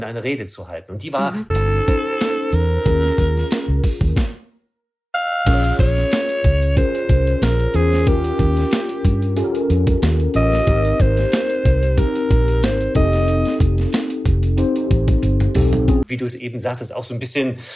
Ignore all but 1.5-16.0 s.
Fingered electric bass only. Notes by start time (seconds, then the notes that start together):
1.55 G1
2.53 E2
2.86 D#2
3.18 D#2
3.68 C#2
4.01 D#2
5.47 A#1
5.79 A#1
6.45 C#2
7.09 C2
7.42 A#1
7.74 E2
8.07 D#2
8.39 D#2
9.05 G2
9.70 F2
10.02 D#2
10.35 A1
10.67 G#1
11.00 G#1
11.65 C2
12.30 A#1
12.63 G#1
12.95 F1
13.60 F1
14.26 F1
14.91 A1
15.23 G1
15.56 B1
15.88 A#1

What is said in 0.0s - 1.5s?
eine Rede zu halten. Und die war, mhm.